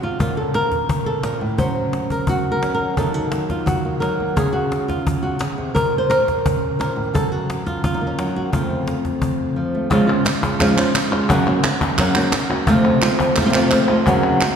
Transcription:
Already playing: C#4
0.02 C3 F4, cajon slap
0.19 A#2 A#3 C#4 F4, cajon bass
0.37 A4, cajon slap
0.54 A#4, cajon slap
0.72 cajon bass, cajon slap
0.89 cajon bass
1.06 A4
1.23 A#2 A#4, cajon slap
1.41 A2
1.58 F#3 C#4 F#4 C5, cajon bass
1.93 cajon slap
2.10 A#4, cajon bass
2.27 F#4, cajon bass
2.52 A#4
2.62 C#4, cajon slap
2.75 A#4
2.81 cajon slap
2.97 D#3 F#3 A#3 D#4 A4, cajon bass
3.14 F#4, cajon slap
3.32 A#3, cajon slap
3.50 F4, cajon bass, cajon slap
3.66 F#4, cajon bass
3.85 A#3
4.00 F#3 A#4, cajon slap
4.20 A#3
4.36 C#3 G#4, cajon bass
4.53 F#4
4.72 cajon slap
4.88 F4, cajon bass, cajon slap
5.07 cajon bass
5.22 F#4
5.39 C#3 G#4, cajon slap
5.58 C3
5.75 A#2 A#4, cajon bass
5.93 cajon slap
5.98 C5
6.10 A#4, cajon slap
6.28 cajon bass, cajon slap
6.46 C#4, cajon bass
6.79 A#2 A#4, cajon slap
6.96 A2, cajon slap
7.14 F#2 A4, cajon bass
7.32 F#4
7.50 cajon slap
7.66 F4, cajon bass, cajon slap
7.84 F4, cajon bass
7.94 D#4
8.01 A#3
8.07 C#4
8.18 F#3, cajon slap
8.36 F#4, cajon slap
8.52 F2 F3 A3 C4 F4, cajon bass
8.70 A3, cajon slap
8.88 cajon slap
9.05 cajon bass, cajon slap
9.22 cajon bass
9.56 F3
9.75 A3
9.90 C#3 F3 G#3 C#4 F4, cajon bass
10.07 G#3 C#4 F4, cajon slap
10.25 muted nylon-string guitar stroke, cajon slap, clap
10.42 G#3 C#4 F4, cajon bass, clap
10.59 C#3 F3 G#3 C#4 F4, cajon bass, cajon slap, clap
10.77 G#3 C#4 F4, cajon slap, clap
10.94 muted nylon-string guitar stroke, cajon slap, clap
11.11 G#3 C#4 F4, clap
11.29 F#2 C#3 F#3 A#3 C#4 F#4, cajon bass, clap
11.46 F#3 A#3 C#4 F#4, cajon slap, clap
11.63 muted nylon-string guitar stroke, cajon slap, clap
11.81 F#3 A#3 C#4 F#4, cajon bass, clap
11.98 F#2 C#3 F#3 A#3 C#4 F#4, cajon bass, cajon slap, clap
12.15 F#3 A#3 C#4 F#4, clap
12.32 muted nylon-string guitar stroke, cajon slap, clap
12.50 F#3 A#3 C#4 F#4, clap
12.67 F2 C3 F3 A3 C4 F4, cajon bass, clap
12.85 clap
13.02 F3 A3 C4 F4, cajon slap, clap
13.19 cajon bass, clap
13.36 muted nylon-string guitar stroke, cajon bass, cajon slap, clap
13.41 C3 F3 A3 C4 F4
13.45 C3 F3 A3 C4 F4
13.50 C3 F3 A3 C4 F4, clap
13.54 F2 C3 F3 A3 C4 F4
13.71 F3 A3 C4 F4, cajon slap, clap
13.88 F3 A3 C4 F4, clap
14.06 F#2 C#3 F#3 A#3 C#4 F#4, cajon bass, clap
14.23 clap
14.40 F#3 A#3 C#4 F#4, cajon slap, clap

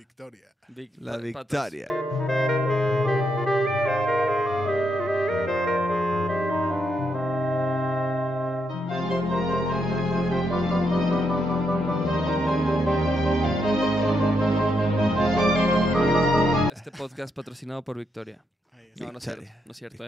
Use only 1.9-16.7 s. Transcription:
Already playing: D#3 C4 D#4 F4 D#5
1.90 D3
2.10 C3
2.15 C4 D#4
2.19 D#4
2.23 D#5
2.28 C3 C5 D#5
2.48 A#4
2.66 G#2 G#4 C5 D#5
2.88 A#2
2.93 D4
2.97 G4
3.02 D5 G5
3.06 A#2 G4
3.37 F4
3.45 G3 G4 D5 G5
3.66 G#2 D5
3.73 C4
3.78 F4
3.82 G#3 F5
3.86 C5 F5
4.07 A#4
4.26 G#4 C5 F5
4.47 G2 D5
4.54 A#3
4.58 G4
4.63 G3 D#5
4.68 G4
5.00 F4
5.06 G4 D#5
5.28 F2 A#4
5.33 C4
5.38 D4
5.43 D5
5.47 F3 C5 D5
5.67 A#4
5.87 G#4 C5 D5
6.11 G2
6.16 C4
6.20 D#4
6.25 G3 G4 C5 D#5
6.50 G2 D#4
6.58 B3
6.62 F4
6.67 G3 D4 G#4 B4 F5
6.97 C3
7.02 C4
7.06 D#4
7.10 C3 C4 G4 C5 D#5
8.69 D#4 D#5
8.73 F3
8.78 G#3
8.82 C4
8.86 F1 C3 C4 F4 C5 F5
8.91 F2 F3 G#3 C4 F4 C6
9.01 C3 G#3 F4
9.10 C3 F3 C4 C5 C6
9.21 C3 G#3 F4
9.30 C3 F3 C4 A#4 C5 A#5 C6
9.41 C3 G#3 F4
9.50 C3 F3 C4 C5 C6
9.61 C3 G#3 F4
9.69 C3 F3 C4 G#4 C5 G#5 C6
9.81 C3 G#3 F4
9.91 C3 F3 C4 C5 C6
10.01 C3 G#3 F4
10.10 C3 F3 C4 C5 C6
10.21 C3 G#3 F4
10.30 C3 F3 C4 G4 C5 G5 C6
10.34 F3
10.38 C3 G3 G#3 F4
10.43 B3
10.47 G3 B3 F4 G4 B4 F5
10.52 F3 G3 B3 D6
10.61 D3 F3 G3 D4
10.70 F3 G3 B3 B4 D6
10.81 D3 F3 G3 D4
10.89 F3 G3 B3 D#4 B4 D#5 D6
11.00 D3 F3 G3 D4
11.10 F3 G3 B3 B4 D6
11.20 D3 F3 G3 D4
11.28 G3 B3 D4 B4 D5 D6
11.32 F3 G3
11.38 D3 F3 G3 D4
11.47 F3 G3 B3 B4 D6
11.57 D3 F3 G3 D4
11.67 F3 G3 B3 B4 D6
11.77 D3 F3 G3 D4
11.87 D#3 F3 G3 B3 D4 B4 D5 D6
11.94 G3
11.98 D3 F3 G3 C4 D4
12.03 G3 C5
12.08 D#2 G3 C4 D#4 D#5 C6
12.18 D#3 C4 D#4
12.26 G3 C4 D#4 A#4 C5 A#5 C6
12.38 D#3 C4 D#4
12.46 G3 C4 D#4 G#4 C5 G#5 C6
12.56 D#3 C4 D#4
12.66 G3 C4 D#4 C5 C6
12.76 D#3 C4 D#4
12.86 G3 C4 D#4 G4 C5 G5 C6
12.94 D#3 C4 D#4
13.04 G3 C4 D#4 C5 C6
13.13 D#3 C4 D#4
13.23 G3 C4 D#4 C5 C6
13.32 D#3 C4 D#4
13.43 G#2 G3 C4 D#4 F4 C5 F5 C6
13.49 G#3 C4 D#4
13.54 D#3 C4
13.58 C4 D#4 C5
13.62 G#1 G#2 G#3 D#4 D#5 C6
13.71 D#3 C4 D#4
13.80 G#3 C4 D#4 C5 C6
13.89 D#3 C4 D#4
13.97 C4 D#4 C5 C6
14.02 G#3 D4 D5
14.06 C4 D#4
14.12 D#3 C4
14.17 C4 D#4 C6
14.21 G#3 C5
14.27 D#3 C4 D#4
14.37 G#3 C4 D#4 C5 C6
14.47 D#3 C4 D#4
14.56 G#3 C4 D#4 C5 C6
14.66 D#3 C4 D#4
14.76 G#3 C4 D#4 C5
14.80 C6
14.85 D#3 C4 D#4
14.94 G#3 C4 D#4 C5 D#5 C6
14.99 F2 D#4
15.04 D#3 G#3 C4 D#4
15.09 C4
15.13 F1 G#3 C4 F4 C5 F5 C6
15.17 F2 G#3 F4
15.23 F3 C4 F4
15.34 G#3 C4 F4 C5 C6 D6
15.38 D5
15.44 F3 C4 F4
15.54 G#3 C4 F4 C5 C6
15.65 F3 C4 F4
15.75 F2 G#3 C4 F4 C5 C6
15.81 G#3
15.85 F3 C4 D4 F4
15.90 G#3 G#4 A#4
15.94 F3 G#3 D4 G#4 A#5 D6
16.05 D3 F3 G#3 F4
16.14 F3 G#3 D4 G#4 D6
16.24 D3 F3 G#3 F4
16.33 F3 G#3 D4 G#4 D6
16.44 D3 F3 G#3 F4
16.53 G2 F3 G#3 D4 G#4 G#5 D6
16.60 D3 F3 G#3 A#3 F4
16.64 D4

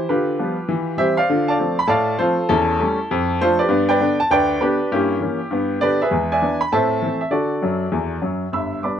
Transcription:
0.09 D3 F4 G4 B4
0.39 F3 G3 B3
0.69 E3
0.98 E3 G3 C4 G4 C5 E5
1.17 C5 D5 F5
1.30 D3 F4
1.48 D5 F5 A5
1.59 F3 A3 C4
1.79 B5
1.87 A2 D5 F5 A5
2.18 F3 A3 C4 F4 A4 C5
2.49 E2 C#4 E4 A4
2.80 G3 A3 C#4
3.11 F2
3.41 F3 A3 D4 F4 A4 C5
3.59 G4 B4 D5
3.69 G2 B3
3.89 B4 D5 G5
4.01 D3 B3 D4
4.20 A5
4.31 D2 B4 D5 G5
4.61 D3 B3 D4 G4 B4
4.92 G2 A#3 C#4 E4 G4
5.20 E3 A#3 C#4
5.51 G2 B3
5.81 D3 B3 D4 G4 B4 D5
6.02 G#4 B4 E5
6.11 E2 G#3
6.32 D5 E5 G#5
6.42 E3 B3 D4
6.61 B5
6.73 A2 C4 C5 E5 A5
7.02 E3 A3 C4
7.21 E5
7.31 D3 F#4 A4 D5
7.62 F#2 F#3
7.92 E2 E3
8.22 F#2 F#3
8.52 G1 G2 E5 B5 E6
8.83 G3 B3 D4 D5 B5 D6

